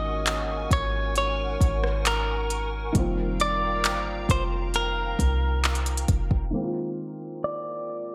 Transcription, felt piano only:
Already playing: D#3 G#3 A#3 C#4 F#4
2.93 D#3 G3 A#3
2.98 C4 F4
6.51 D#3 G#3 A#3
6.56 C4 E4
6.64 F4

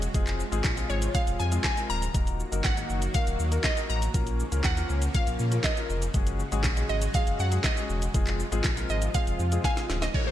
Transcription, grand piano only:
0.14 G#3 C4 F4 G#4
0.52 G#3 C4 F4 G#4
0.77 G#3 C4 F4 G#4
1.14 G#3 C4 F4 G#4
1.52 G#3 C4 F4 G#4
1.77 G#3 C4 F4 A#4
2.14 A#3 D#4 F#4 A#4
2.51 A#3 D#4 F#4 A#4
2.77 A#3 D#4 F#4 A#4
3.14 A#3 D#4 F#4 A#4
3.51 A#3 D#4 F#4 A#4
3.76 A#3 D#4 F#4 A#4
4.14 A#3 C#4 F4 A#4
4.51 A#3 C#4 F4 A#4
4.77 A#3 C#4 F4 A#4
5.14 A#3 C#4 F4 A#4
5.52 A#3 C#4 F4 A#4
5.77 A#3 C#4 F4 A#4
6.14 G#3 C#4 F#4 G#4
6.52 G#3 C#4 F#4 G#4
6.77 G#3 C#4 F#4 G#4
7.14 G#3 C#4 F#4 G#4
7.51 G#3 C#4 F#4 G#4
7.77 G#3 C#4 F#4 G#4
8.14 G#3 C4 F4 G#4
8.52 G#3 C4 F4 G#4
8.77 G#3 C4 F4 A#4
9.14 G#3 C4 F4 G#4
9.52 G#3 C4 F4 G#4
9.77 G#3 C4 F4 G#4
10.14 A#3 D#4 F#4 A#4

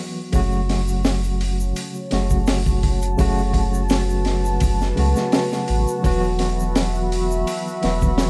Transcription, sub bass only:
0.34 F#1
2.12 F#1
3.19 F#1
4.62 F#1
4.98 C#2
5.69 A1
6.04 E1
7.84 E1

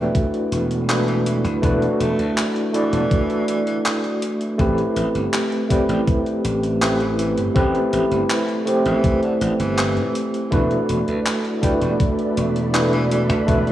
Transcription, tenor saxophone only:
1.08 E3
1.26 E3
2.00 A3
2.74 E3
3.48 E3
3.67 E3
5.71 G3
5.89 G3
7.00 E3
7.19 E3
8.85 E3
9.23 D3
9.41 D3
9.60 E3
11.63 G3
11.82 G3
12.93 E3
13.11 E3

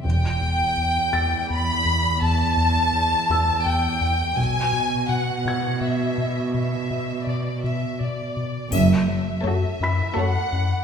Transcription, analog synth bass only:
0.05 E2
0.41 E2
0.77 E2
1.13 E2
1.50 E2
1.85 E2
2.22 E2
2.57 E2
2.93 E2
3.30 E2
3.66 E2
4.01 E2
4.37 B2
4.73 B2
5.09 B2
5.45 B2
5.81 B2
6.18 B2
6.54 B2
6.91 B2
7.27 B2
7.64 B2
8.01 B2
8.37 B2
8.72 F#2
9.08 F#3
9.44 F#2
9.80 F#2
10.16 F#2
10.52 F#2

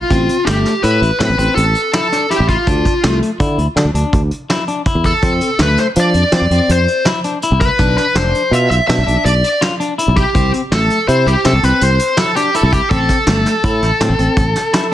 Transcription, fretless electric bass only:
0.11 A1
0.47 G1
0.84 A2
1.02 A1
1.20 A2
1.30 A1
1.39 A1
1.57 A1
2.40 A1
2.67 D2
3.04 C2
3.40 D3
3.58 D2
3.76 D3
3.85 D2
3.94 D2
4.13 D2
4.95 E2
5.23 F2
5.59 D2
5.96 F3
6.14 F2
6.32 F3
6.41 F2
6.50 F2
6.69 F2
7.52 C2
7.79 B1
8.15 F1
8.51 B2
8.70 B1
8.89 B2
8.98 B1
9.08 B1
9.25 B1
10.08 B1
10.35 C2
10.72 A1
11.08 C3
11.26 C2
11.45 C3
11.53 C2
11.63 C2
11.82 C2
12.63 C2
12.91 A1
13.27 G1
13.64 A2
13.82 A1
14.01 A2
14.09 A1
14.19 A1
14.37 A1

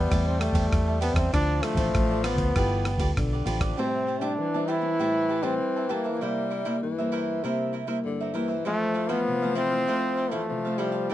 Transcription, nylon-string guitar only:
0.11 A2 G3 C4 E4
0.55 G3 C4 E4
0.73 E3
1.02 G3 C4 E4
1.33 D3 F3 C4 E4
1.77 F3 C4 E4
1.94 A2
2.24 F3 C4 E4
2.55 G3 B3 F4 A4
2.99 B3 F4 A4
3.17 D3
3.46 B3 F4 A4
3.78 A2 G3 C4 E4
4.21 G3 C4 E4
4.39 E3
4.54 G3 C4 E4
4.81 G3 C4 E4
4.99 A2 G3 C4 E4
5.43 G3 C4 E4
5.60 E3
5.90 G3 C4 E4
6.22 C3 G3 A#3 E4
6.65 G3 A#3 E4
6.83 G2
6.99 G3 A#3 E4
7.43 C3 G3 A#3 E4
7.87 G3 A#3 E4
8.05 G2
8.35 G3 A#3 E4
8.66 F2 E3 A3 C4
9.10 E3 A3 C4
9.28 C3
9.43 E3 A3 C4
9.71 E3 A3 C4
9.89 F2 A3 C4
10.33 E3 A3 C4
10.51 C3
10.67 A3 C4

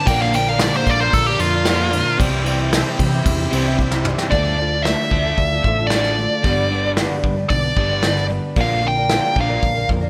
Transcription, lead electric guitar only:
0.07 G5
0.22 F5
0.36 G5
0.49 F5
0.62 D5
0.77 C5
0.89 D5
1.00 C5
1.14 A4
1.26 G4
1.40 F4
4.31 D5
4.82 E5
5.87 D5
7.49 D5
8.61 F5
8.88 G5
9.41 F5

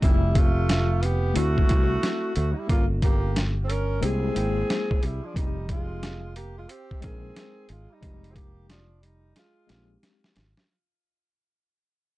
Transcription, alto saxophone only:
0.04 E4
0.38 F4
1.05 G4
1.38 F#4
2.38 F#4
2.54 D#4
2.59 E4
2.72 F4
3.05 G4
3.67 A4
3.72 A#4
4.06 G#4
5.05 E4
5.26 D4
5.38 D#4
5.72 F4
6.37 G4
6.59 F4
6.71 G4
7.05 G#4
7.72 F4
7.94 D#4
8.34 G#4
8.38 G4
8.72 D4
9.05 D#4
9.39 F4

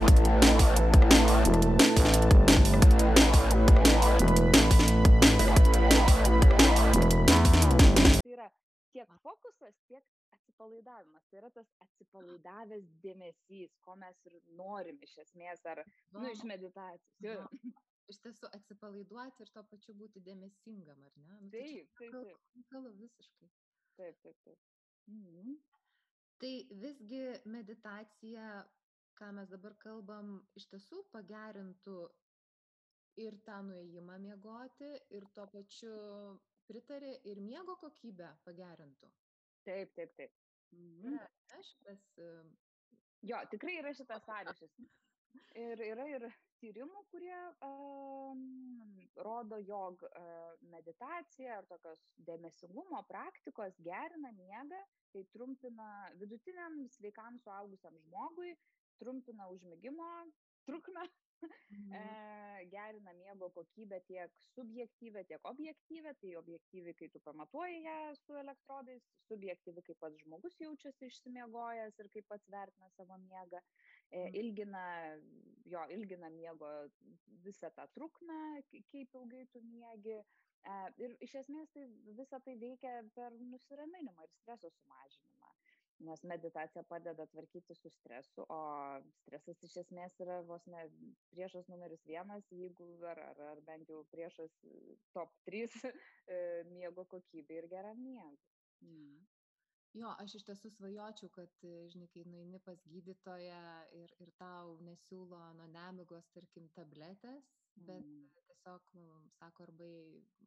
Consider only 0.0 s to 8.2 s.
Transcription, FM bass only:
1.45 E1
1.96 A1
2.31 G1
4.19 E1
4.54 A1
6.94 E1
7.28 E2
7.79 G1

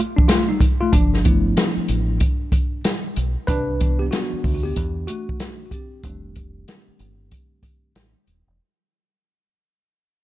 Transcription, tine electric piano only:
0.17 F3 D4
0.28 A3 F4
0.49 G3 D#4
0.81 A3 F4
0.93 F3 D4
1.25 F3 A3 B3 E4
3.47 D4 B4
3.80 E3 B3 D4
3.99 B3 G4
4.11 B3 F#4
4.54 F#4
4.63 B3 G4
5.07 A3 F#4
5.66 F#4
5.71 C4 G4
6.04 D#3 G3 A3 D4

